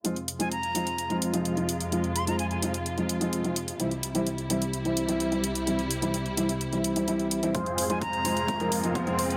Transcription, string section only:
X:1
M:4/4
L:1/8
Q:1/4=128
K:Fm
V:1 name="String section" clef=bass
[F,,C,A,F]8- | [F,,C,A,F]8 | [C,,C,G,=E]8- | [C,,C,G,=E]8 |
[F,,C,A,F]8 |]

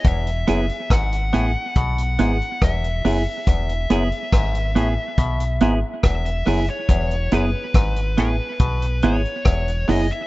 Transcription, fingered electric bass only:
X:1
M:4/4
L:1/16
Q:1/4=70
K:E
V:1 name="Fingered electric bass" clef=bass
E,,,2 F,,, z G,,,2 A,,, z B,,,2 G,,, z E,,,2 F,,, z | E,,,2 F,,, z G,,,2 A,,, z B,,,2 G,,, z E,,,2 F,,, z | E,,,2 F,,, z G,,,2 A,,, z B,,,2 G,,, z E,,,2 F,,, z |]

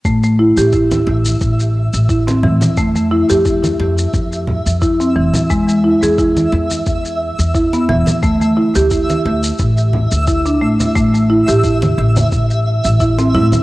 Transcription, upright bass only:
X:1
M:4/4
L:1/16
Q:"Swing 16ths" 1/4=88
K:Ddor
V:1 name="Upright bass" clef=bass
A,,,2 z A,,,2 z A,,, z A,,,2 z A,,,3 A,, z | F,,2 z F,,2 z F,, z F,,2 z F,,3 F,,, z | E,,2 z E,,2 z E,, z E,,2 z E,,3 E,,, z | D,,2 z D,,2 z D,, z A,,,2 z D,,3 A,,, z |
A,,,2 z A,,,2 z A,,, z A,,,2 z A,,,3 A,, z |]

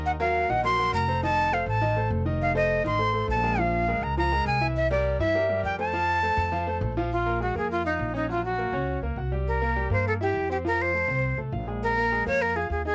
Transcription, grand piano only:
X:1
M:4/4
L:1/8
Q:1/4=204
K:Fphr
V:1 name="Grand piano"
[E,Ee] [G,GB]2 [E,Ee] [G,GB] [G,GB]2 [=A,=Ac] | [E,Ee]2 [=A,=Ac]2 [E,Ee] [A,Ac]2 [E,Ee]- | [E,Ee] [=A,=Ac]2 [E,Ee] [A,Ac] [A,Ac]2 [_A,_AB] | [F,Ff]2 [A,AB]2 [F,Ff] [A,AB]2 [=E,=E=e]- |
[=E,=E=e] [=G,=GB]2 [E,Ee] [G,GB] [G,GB]2 [=A,=Ac] | [F,Ff]2 [=A,=Ac]2 [F,Ff] [A,Ac]2 [F,Ff] | z [B,B] [A,A] [B,B]2 [Ff]2 [Dd] | [G,G]2 [B,B] [Dd]2 [B,B] [Gg] [=G,=G]- |
[=G,=G] [B,B] [G,G] [B,B]2 [=E=e]2 [Cc] | [F,F]2 [=A,=A] [Cc]2 [A,A] [Ff] [_A,_A]- | [A,A] [B,B] [A,A] [B,B]2 [Ff]2 [Ee] |]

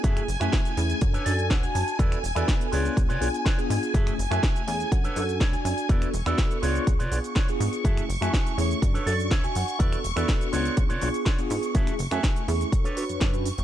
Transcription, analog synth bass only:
X:1
M:4/4
L:1/16
Q:1/4=123
K:F#m
V:1 name="Analog synth bass" clef=bass
F,, z F,,, F,, z2 E,, z F,, z F,,2 C,, z F,, z | E,, z E,,, E,, z2 C,, z C,, C, B,,, z3 G,, z | F,, z F,,, F,, z2 E,, z F,, z F,,2 C,, z F,, z | E,, z E,,, E,, z2 C,, z C,, C, B,,, z3 G,, z |
F,, z F,,, F,, z2 E,, z F,, z F,,2 C,, z F,, z | E,, z E,,, E,, z2 C,, z C,, C, B,,, z3 G,, z | F,, z F,,, F,, z2 E,, z4 F,, F,,2 z F,,, |]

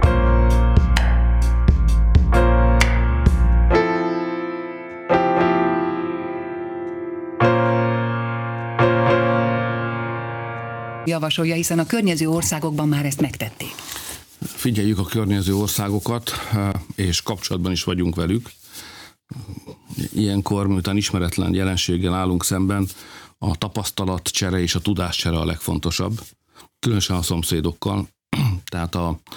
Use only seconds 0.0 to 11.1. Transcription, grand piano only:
X:1
M:4/4
L:1/16
Q:"Swing 16ths" 1/4=65
K:F
V:1 name="Grand piano"
[B,,B,_Dc]6 z4 [B,,B,Dc]4- [B,,B,Dc] z | [F,CEA]4- [F,CEA] z [F,CEG] [F,CEG]6 z3 | [B,,B,_Dc]4- [B,,B,Dc] z [B,,B,Dc] [B,,B,Dc]6 z3 |]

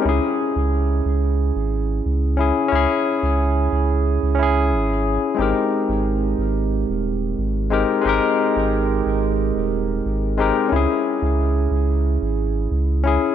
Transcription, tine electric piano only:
X:1
M:4/4
L:1/16
Q:1/4=90
K:Dblyd
V:1 name="Tine electric piano"
[D_FA]12- [DFA]2 [DFA] z | [D_FA]8- [DFA]2 [DFA]6 | [A,CEGB]12- [A,CEGB]2 [A,CEGB] z | [A,CEGB]12- [A,CEGB]2 [A,CEGB] z |
[D_FA]12- [DFA]2 [DFA] z |]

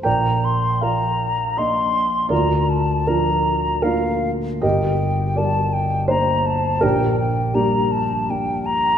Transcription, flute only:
X:1
M:3/4
L:1/8
Q:1/4=81
K:Bb
V:1 name="Flute"
b c' b2 c'2 | b a b2 f2 | g2 a g b a | g g b a g b |]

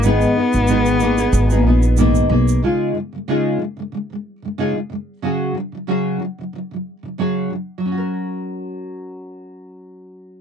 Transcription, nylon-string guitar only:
X:1
M:4/4
L:1/16
Q:"Swing 16ths" 1/4=92
K:F#
V:1 name="Nylon-string guitar" clef=bass
[G,,D,B,DG]2 [B,DG]2 [G,,D,B,DG]2 [A,B,DG] [B,DG]2 [A,B,DG] [B,DG]2 [G,,D,A,B,DG]2 [A,B,DG]2 | [C,G,DEG]2 [C,G,] [C,G,] [C,G,DEG]2 [C,G,] [C,G,] [C,G,] [C,G,]2 [C,G,] [C,G,DEG] [C,G,] [C,G,]2 | [C,F,CFG]2 [C,F,] [C,F,] [C,F,CFG]2 [C,F,] [C,F,] [C,F,] [C,F,]2 [C,F,] [C,F,CFG]2 [C,F,]2 | [F,CFA]16 |]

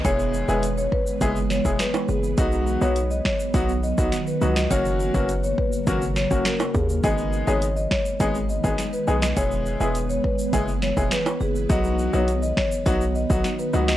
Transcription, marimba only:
X:1
M:4/4
L:1/16
Q:1/4=103
K:Elyd
V:1 name="Marimba"
c z2 B z c B z3 c z B z G z | d z2 c z d c z3 d z2 B z d | c z2 B z c B z3 c z A z G z | d z2 c z d c z3 d z2 B z d |
c z2 B z c B z3 c z B z G z | d z2 c z d c z3 d z2 B z d |]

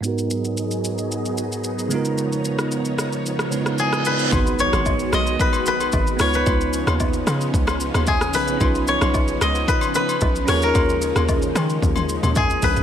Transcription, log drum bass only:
X:1
M:4/4
L:1/16
Q:1/4=112
K:G#dor
V:1 name="Log drum bass" clef=bass
z16 | z16 | G,,,3 G,,,3 B,,,2 z4 G,,,2 C,,2 | C,,3 D,,3 C,2 C,,3 D,,3 B,,,2 |
B,,,3 B,,,3 C,,2 z4 B,,,2 D,,2 | D,,3 D,,3 D,2 D,,3 D,,3 A,,,2 |]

